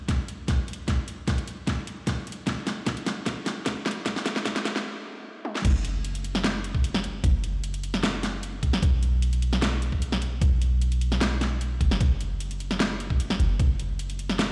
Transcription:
0.08 kick loud
0.08 snare medium
0.08 closed hi-hat medium
0.28 closed hi-hat medium
0.48 kick loud
0.48 snare medium
0.48 closed hi-hat medium
0.68 closed hi-hat medium
0.73 closed hi-hat medium
0.88 kick medium
0.88 snare medium
0.88 closed hi-hat medium
1.08 closed hi-hat medium
1.28 kick loud
1.28 snare medium
1.28 closed hi-hat medium
1.38 closed hi-hat medium
1.48 closed hi-hat medium
1.67 kick medium
1.67 snare medium
1.67 closed hi-hat medium
1.87 closed hi-hat medium
2.07 kick loud
2.07 snare medium
2.07 closed hi-hat medium
2.27 closed hi-hat medium
2.32 closed hi-hat medium
2.47 kick loud
2.47 snare medium
2.47 closed hi-hat medium
2.67 snare medium
2.67 closed hi-hat medium
2.86 kick loud
2.86 snare medium
2.86 closed hi-hat medium
2.97 closed hi-hat medium
3.06 snare medium
3.06 closed hi-hat medium
3.26 kick loud
3.26 snare medium
3.26 closed hi-hat medium
3.46 snare medium
3.46 closed hi-hat medium
3.66 kick loud
3.66 snare medium
3.66 closed hi-hat medium
3.86 snare medium
3.86 closed hi-hat soft
3.91 closed hi-hat medium
4.06 kick loud
4.06 snare medium
4.06 closed hi-hat medium
4.16 snare medium
4.26 snare medium
4.26 closed hi-hat medium
4.36 snare medium
4.45 kick loud
4.45 snare loud
4.45 closed hi-hat medium
4.56 snare medium
4.56 closed hi-hat medium
4.65 snare loud
4.65 closed hi-hat medium
4.76 snare medium
5.45 high tom medium
5.55 snare medium
5.65 7.22 F#1 medium
5.65 kick loud
5.65 closed hi-hat medium
5.65 crash loud
5.85 closed hi-hat medium
6.05 closed hi-hat medium
6.15 closed hi-hat medium
6.24 closed hi-hat medium
6.35 snare medium
6.44 snare loud
6.44 closed hi-hat medium
6.64 closed hi-hat medium
6.75 kick medium
6.84 closed hi-hat medium
6.94 snare medium
7.04 closed hi-hat medium
7.24 8.81 F#1 medium
7.24 kick loud
7.24 closed hi-hat medium
7.44 closed hi-hat medium
7.64 closed hi-hat medium
7.74 closed hi-hat medium
7.83 closed hi-hat medium
7.94 snare medium
8.03 snare loud
8.03 closed hi-hat medium
8.23 snare medium
8.23 closed hi-hat medium
8.43 closed hi-hat medium
8.63 kick medium
8.63 closed hi-hat medium
8.73 snare medium
8.83 10.40 B1 medium
8.83 kick loud
8.83 closed hi-hat medium
9.03 closed hi-hat medium
9.22 closed hi-hat medium
9.33 closed hi-hat medium
9.42 closed hi-hat medium
9.53 snare medium
9.62 snare loud
9.62 closed hi-hat medium
9.82 closed hi-hat medium
9.92 kick medium
10.02 closed hi-hat medium
10.12 snare medium
10.22 closed hi-hat medium
10.42 11.79 B1 medium
10.42 kick loud
10.42 closed hi-hat medium
10.62 closed hi-hat medium
10.82 closed hi-hat medium
10.92 closed hi-hat medium
11.01 closed hi-hat medium
11.12 snare medium
11.21 snare loud
11.21 closed hi-hat medium
11.41 snare medium
11.41 closed hi-hat medium
11.61 closed hi-hat medium
11.81 13.38 F#1 medium
11.81 kick medium
11.81 closed hi-hat medium
11.91 snare medium
12.01 kick loud
12.01 closed hi-hat medium
12.21 closed hi-hat medium
12.40 closed hi-hat medium
12.51 closed hi-hat medium
12.60 closed hi-hat medium
12.71 snare medium
12.80 snare loud
12.80 closed hi-hat medium
13.00 closed hi-hat medium
13.10 kick medium
13.20 closed hi-hat medium
13.30 snare medium
13.40 14.51 F#1 medium
13.40 closed hi-hat medium
13.60 kick loud
13.60 closed hi-hat medium
13.80 closed hi-hat medium
13.99 closed hi-hat medium
14.10 closed hi-hat medium
14.19 closed hi-hat medium
14.29 snare medium
14.39 snare loud
14.39 closed hi-hat medium

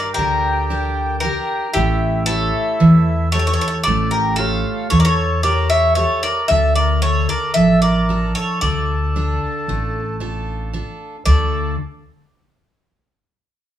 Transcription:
0.00 0.14 G3 medium
0.00 0.49 D4 medium
0.00 0.49 G4 soft
0.00 0.11 A#4 medium
0.00 0.49 A#4 medium
0.14 1.28 D2 medium
0.14 1.17 G4 medium
0.14 1.17 A#4 medium
0.19 1.20 D3 medium
0.70 1.23 D4 medium
0.70 1.23 G4 medium
0.70 1.24 A#4 medium
1.20 1.65 D4 medium
1.20 1.70 G4 medium
1.20 1.76 A#4 medium
1.24 1.66 G4 soft
1.24 1.66 A#4 medium
1.74 2.49 A1 loud
1.74 2.78 A3 medium
1.74 2.23 E4 medium
1.74 2.29 G4 medium
2.26 3.29 E4 medium
2.26 3.13 G4 soft
2.26 3.29 A4 loud
2.26 3.13 A4 soft
2.26 3.13 C#5 medium
2.80 3.55 E2 medium
2.80 3.83 E3 medium
3.32 4.19 G4 medium
3.32 3.82 A4 medium
3.32 4.19 A4 medium
3.32 3.38 C#5 medium
3.32 4.19 C#5 medium
3.39 3.46 C#5 medium
3.47 3.52 C#5 medium
3.54 3.60 C#5 medium
3.61 3.66 C#5 medium
3.68 3.76 C#5 medium
3.83 4.61 A1 loud
3.83 4.10 A4 medium
3.83 4.09 D5 medium
3.88 4.90 A3 medium
4.11 4.37 G4 medium
4.11 4.36 A#4 medium
4.36 4.88 F4 medium
4.36 5.23 G4 medium
4.36 4.87 A4 medium
4.36 5.23 A4 soft
4.36 5.24 C#5 medium
4.90 6.03 E2 medium
4.90 5.94 E3 medium
4.90 4.98 A4 medium
4.90 4.98 C#5 medium
4.99 5.06 A#4 medium
4.99 5.04 D5 medium
5.05 5.42 A4 medium
5.05 5.42 C#5 medium
5.43 5.95 G4 medium
5.43 5.96 A4 soft
5.43 5.69 A#4 medium
5.43 5.97 C#5 medium
5.43 5.69 D5 medium
5.70 5.96 C#5 medium
5.70 5.95 E5 medium
5.95 6.39 G4 medium
5.95 6.22 A4 medium
5.95 6.40 A4 soft
5.95 6.21 C#5 medium
5.95 6.40 C#5 medium
6.23 6.49 A#4 medium
6.23 6.48 D5 medium
6.48 7.25 D2 loud
6.48 7.53 D3 medium
6.48 6.76 A4 medium
6.48 6.74 E5 medium
6.75 7.02 A#4 medium
6.75 7.02 D5 medium
7.02 7.87 D4 soft
7.02 7.88 F4 soft
7.02 7.28 A4 medium
7.02 7.88 A4 medium
7.02 7.29 C#5 medium
7.29 7.54 A#4 medium
7.29 7.54 D5 medium
7.54 8.31 A1 medium
7.54 8.58 F3 medium
7.54 7.81 A4 medium
7.54 7.80 E5 medium
7.82 8.32 A#4 medium
7.82 8.35 D5 medium
8.09 8.94 D4 soft
8.09 8.94 F4 soft
8.09 8.94 A4 medium
8.35 8.60 A4 medium
8.35 8.60 C#5 medium
8.61 9.36 D2 loud
8.61 9.65 D3 medium
8.61 10.16 A4 medium
8.61 10.16 D5 medium
9.16 10.00 D4 medium
9.16 10.00 F4 medium
9.16 10.00 A4 soft
9.68 10.79 A1 medium
9.68 10.71 A3 medium
10.20 10.72 D4 medium
10.20 10.72 F4 medium
10.20 10.73 A4 medium
10.73 11.16 D4 medium
10.73 11.16 F4 soft
10.73 11.16 A4 medium
11.25 11.75 D2 medium
11.25 11.75 D3 medium
11.25 11.75 A3 medium
11.25 11.75 D4 medium
11.25 11.76 F4 medium
11.25 11.75 A4 medium
11.25 11.76 A4 medium
11.25 11.75 D5 medium

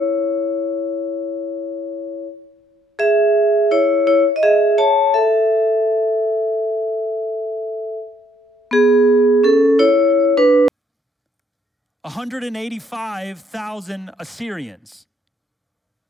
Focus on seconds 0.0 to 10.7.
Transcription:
0.00 2.25 E4 medium
0.00 2.25 C#5 medium
2.99 3.67 G#4 medium
2.99 3.73 E5 medium
3.71 4.04 E4 medium
3.71 4.06 C#5 medium
4.07 4.21 E4 medium
4.07 4.21 C#5 medium
4.36 4.42 D#5 medium
4.43 4.76 G#4 medium
4.43 4.80 E5 medium
4.78 5.11 C#5 medium
4.78 5.15 A5 loud
5.14 7.96 A4 medium
5.14 7.96 E5 medium
8.71 9.39 B3 medium
8.71 9.46 G#4 medium
9.43 9.76 C#4 medium
9.43 9.80 A4 medium
9.79 10.32 E4 medium
9.79 10.33 C#5 loud
10.37 10.68 D4 medium
10.37 10.68 B4 loud

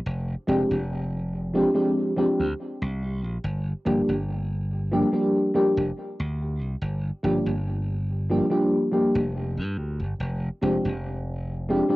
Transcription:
0.06 0.34 F1 loud
0.47 0.63 F1 medium
0.47 0.73 F3 medium
0.47 0.74 G#3 medium
0.47 0.74 C4 medium
0.47 0.74 D4 medium
0.47 0.74 G4 loud
0.71 1.64 F1 medium
1.54 1.70 F3 medium
1.54 1.70 G#3 medium
1.54 1.70 C4 medium
1.54 1.70 D4 medium
1.54 1.70 G4 loud
1.74 2.12 F3 medium
1.74 2.12 G#3 medium
1.74 2.12 C4 medium
1.74 2.13 D4 medium
1.74 2.13 G4 loud
2.16 2.43 F3 medium
2.16 2.43 G#3 medium
2.16 2.43 C4 medium
2.16 2.43 D4 medium
2.16 2.43 G4 loud
2.40 2.53 D2 medium
2.82 3.24 C2 medium
3.24 3.37 A#1 loud
3.44 3.72 G1 loud
3.85 4.01 G1 medium
3.85 4.11 F3 medium
3.85 4.12 G3 medium
3.85 4.12 A#3 medium
3.85 4.12 D4 medium
3.85 4.12 G4 loud
4.08 5.02 G1 medium
4.92 5.08 F3 loud
4.92 5.08 G3 medium
4.92 5.08 A#3 medium
4.92 5.08 D4 medium
4.92 5.08 G4 loud
5.12 5.50 F3 medium
5.12 5.50 G3 medium
5.12 5.50 A#3 medium
5.12 5.51 D4 medium
5.12 5.51 G4 loud
5.54 5.80 F3 medium
5.54 5.80 G3 medium
5.54 5.81 A#3 medium
5.54 5.81 D4 medium
5.54 5.81 G4 loud
5.77 5.90 F1 medium
6.20 6.62 D2 medium
6.62 6.75 C2 loud
6.82 7.10 G1 loud
7.23 7.39 G1 medium
7.23 7.49 F3 medium
7.23 7.50 G3 medium
7.23 7.50 A#3 medium
7.23 7.50 D4 medium
7.23 7.50 G4 loud
7.46 8.40 G1 medium
8.30 8.46 F3 loud
8.30 8.46 G3 medium
8.30 8.46 A#3 medium
8.30 8.46 D4 medium
8.30 8.46 G4 loud
8.50 8.88 F3 medium
8.50 8.88 G3 medium
8.50 8.88 A#3 medium
8.50 8.89 D4 medium
8.50 8.89 G4 loud
8.92 9.18 F3 loud
8.92 9.19 G3 medium
8.92 9.19 A#3 medium
8.92 9.19 D4 medium
8.92 9.19 G4 loud
9.15 9.59 F1 medium
9.57 9.78 G2 medium
9.78 10.01 D2 medium
10.00 10.13 G1 medium
10.20 10.48 F1 loud
10.62 10.77 F1 medium
10.62 10.88 F3 medium
10.62 10.88 G#3 medium
10.62 10.88 C4 medium
10.62 10.88 D4 medium
10.62 10.88 G4 medium
10.85 11.78 F1 medium
11.69 11.84 F3 loud
11.69 11.84 G#3 medium
11.69 11.85 C4 medium
11.69 11.85 D4 medium
11.69 11.85 G4 loud
11.88 11.96 F3 medium
11.88 11.96 G#3 medium
11.88 11.96 C4 medium
11.88 11.96 D4 medium
11.88 11.96 G4 loud

